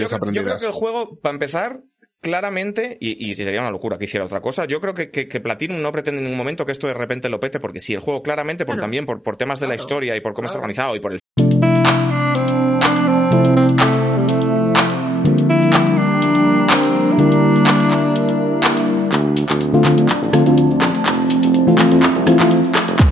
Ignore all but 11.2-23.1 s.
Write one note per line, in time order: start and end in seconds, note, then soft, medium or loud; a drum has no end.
11.37 13.29 C3 medium
11.37 13.29 F3 medium
11.37 17.15 F3 medium
11.37 15.22 A3 medium
11.37 13.29 A3 medium
11.37 15.21 C4 medium
11.37 16.03 C4 medium
11.37 13.30 D4 medium
11.37 15.22 C5 medium
11.37 closed hi-hat medium
11.51 closed hi-hat soft
11.63 16.03 F3 medium
11.63 12.05 E4 loud
11.75 closed hi-hat soft
11.86 clap loud
11.86 closed hi-hat medium
11.93 15.25 A5 medium
11.99 14.10 D5 medium
11.99 closed hi-hat medium
12.05 12.13 E4 medium
12.11 12.37 D4 loud
12.35 12.85 C4 loud
12.35 closed hi-hat medium
12.48 closed hi-hat medium
12.83 13.09 D4 loud
12.83 clap loud
12.83 closed hi-hat medium
12.96 closed hi-hat medium
13.08 13.56 C4 loud
13.31 15.22 C3 medium
13.31 15.22 F3 medium
13.31 15.23 A3 medium
13.31 15.23 E4 medium
13.31 closed hi-hat medium
13.45 closed hi-hat soft
13.56 13.67 C4 medium
13.69 closed hi-hat soft
13.80 14.19 A3 medium
13.80 15.25 E5 medium
13.80 clap loud
13.80 closed hi-hat medium
13.93 closed hi-hat medium
14.17 14.30 G3 medium
14.29 15.01 A3 medium
14.29 closed hi-hat medium
14.41 closed hi-hat medium
14.77 clap loud
14.77 closed hi-hat medium
14.90 closed hi-hat soft
15.24 17.16 D3 medium
15.24 17.17 F3 medium
15.24 17.16 G3 medium
15.24 19.09 G3 medium
15.24 19.09 A#3 medium
15.24 17.16 A#3 medium
15.24 19.09 D4 medium
15.24 19.90 D4 medium
15.24 19.09 A#4 medium
15.24 closed hi-hat medium
15.38 closed hi-hat soft
15.43 19.13 A#5 medium
15.48 15.99 E4 loud
15.48 19.90 G4 medium
15.48 17.19 G5 medium
15.62 closed hi-hat soft
15.73 clap loud
15.73 closed hi-hat medium
15.87 closed hi-hat soft
15.98 16.72 D4 loud
16.22 closed hi-hat medium
16.35 closed hi-hat soft
16.70 17.14 C4 medium
16.70 clap loud
16.70 closed hi-hat medium
16.83 closed hi-hat soft
17.12 17.21 E4 medium
17.18 19.09 D3 medium
17.18 19.10 G3 medium
17.18 19.10 A#3 medium
17.18 18.64 D4 medium
17.18 19.11 E4 medium
17.18 19.10 E4 medium
17.18 closed hi-hat medium
17.30 19.90 E5 medium
17.30 closed hi-hat soft
17.56 closed hi-hat soft
17.67 clap loud
17.67 closed hi-hat medium
17.80 closed hi-hat soft
17.91 clap soft
18.16 closed hi-hat medium
18.29 closed hi-hat soft
18.64 clap loud
18.64 closed hi-hat medium
18.77 closed hi-hat soft
19.12 19.44 D2 loud
19.12 22.96 A3 medium
19.12 23.11 C4 medium
19.12 21.04 C4 medium
19.12 21.04 D4 medium
19.12 23.11 F4 medium
19.12 22.96 C5 medium
19.12 clap soft
19.12 closed hi-hat medium
19.12 cabasa medium
19.17 23.11 F3 medium
19.37 open hi-hat loud
19.37 cabasa medium
19.44 22.99 A5 medium
19.49 19.93 D2 medium
19.49 clap soft
19.49 closed hi-hat medium
19.49 cabasa soft
19.58 21.83 D5 medium
19.58 closed hi-hat medium
19.58 cabasa soft
19.73 19.83 D3 medium
19.73 19.83 A3 medium
19.73 19.83 C4 medium
19.73 19.84 F4 medium
19.73 cabasa soft
19.85 20.07 D3 medium
19.85 20.07 A3 medium
19.85 20.07 C4 medium
19.85 20.07 F4 medium
19.85 clap soft
19.85 open hi-hat loud
19.85 cabasa medium
19.98 20.15 D1 medium
19.98 closed hi-hat medium
19.98 cabasa soft
20.09 clap medium
20.09 closed hi-hat medium
20.09 cabasa soft
20.22 20.30 A1 loud
20.22 cabasa soft
20.33 20.43 D3 medium
20.33 20.43 A3 medium
20.33 20.43 C4 medium
20.33 20.44 F4 medium
20.33 cross-stick medium
20.33 open hi-hat loud
20.33 cabasa medium
20.46 20.83 D2 medium
20.46 20.68 D3 medium
20.46 20.68 A3 medium
20.46 20.68 C4 medium
20.46 20.68 F4 medium
20.46 closed hi-hat medium
20.46 cabasa soft
20.57 closed hi-hat medium
20.57 cabasa medium
20.71 cabasa soft
20.82 20.91 A1 loud
20.82 cross-stick medium
20.82 clap medium
20.82 open hi-hat loud
20.82 cabasa medium
20.95 closed hi-hat medium
20.95 cabasa soft
21.06 21.38 F1 loud
21.06 22.98 C4 medium
21.06 22.98 E4 medium
21.06 clap medium
21.06 closed hi-hat medium
21.06 cabasa medium
21.30 open hi-hat loud
21.30 cabasa medium
21.43 21.86 F1 medium
21.43 open hi-hat medium
21.43 cabasa soft
21.53 23.00 E5 medium
21.53 closed hi-hat medium
21.53 cabasa medium
21.67 21.77 E3 medium
21.67 21.77 A3 medium
21.67 21.77 C4 medium
21.67 21.77 F4 medium
21.67 cabasa soft
21.78 22.00 E3 medium
21.78 22.00 A3 medium
21.78 22.00 C4 medium
21.78 22.01 F4 medium
21.78 clap medium
21.78 open hi-hat loud
21.78 cabasa loud
21.91 22.09 F2 medium
21.91 closed hi-hat medium
21.91 cabasa soft
22.03 clap medium
22.03 closed hi-hat medium
22.03 cabasa soft
22.15 22.33 C2 medium
22.15 cabasa soft
22.26 22.37 E3 medium
22.26 22.37 A3 medium
22.26 22.37 C4 medium
22.26 22.37 F4 medium
22.26 cross-stick medium
22.26 open hi-hat loud
22.26 cabasa loud
22.39 22.48 F1 medium
22.39 22.61 E3 medium
22.39 22.61 A3 medium
22.39 22.61 C4 medium
22.39 22.62 F4 medium
22.39 clap medium
22.39 closed hi-hat medium
22.39 cabasa soft
22.51 closed hi-hat medium
22.51 cabasa soft
22.64 cabasa soft
22.75 cross-stick medium
22.75 clap medium
22.75 open hi-hat loud
22.75 cabasa loud
22.88 22.97 F1 loud
22.88 closed hi-hat medium
22.88 cabasa soft
22.99 23.11 G1 loud
22.99 23.11 G3 medium
22.99 23.11 A#3 medium
22.99 23.11 D4 medium
22.99 23.11 A#4 medium
22.99 kick loud
22.99 clap medium
22.99 closed hi-hat medium
22.99 cabasa medium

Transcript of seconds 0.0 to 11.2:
ellas creo, yo creo aprendidas. que el juego, para empezar, claramente, y, y sería una locura que hiciera otra cosa, yo creo que, que, que Platinum no pretende en ningún momento que esto de repente lo pete, porque si el juego claramente, por Claro. también por, por temas de la historia y por cómo está organizado y por el